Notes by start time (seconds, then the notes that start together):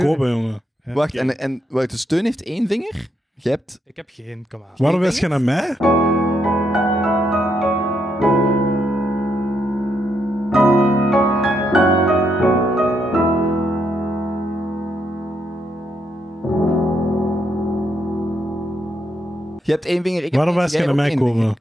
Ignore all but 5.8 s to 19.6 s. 5.81 E2 G#3 B3 E4 C#5 G#5 C#6
6.44 B4 G#5 B5
6.75 F#5 F#6
7.04 E5 B5 E6
7.32 D#5 D#6
7.62 C#5 C#6
8.19 C#2 G#3 C#4 E4 B4 G#5 B5
10.52 C#2 B3 C#4 F4 D#5 B5 D#6
11.12 C#5 G#5 C#6
11.44 G#5 G#6
11.72 F#2 A#3 C#4 E4 F#5 C#6 F#6
12.08 D#5 D#6
12.39 B1 A3 B3 F#4 C#5 C#6
12.77 D#5 D#6
13.12 E2 G#3 B3 E4 E5 B5 E6
16.44 E1
16.49 B1
16.53 E3
16.58 G#3
16.62 B3
16.67 E4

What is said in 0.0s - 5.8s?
Kopen, jongen. Wacht, en, en wacht, de steun heeft één vinger? Je hebt, Ik heb geen, kom aan. Waarom wijs je naar mij?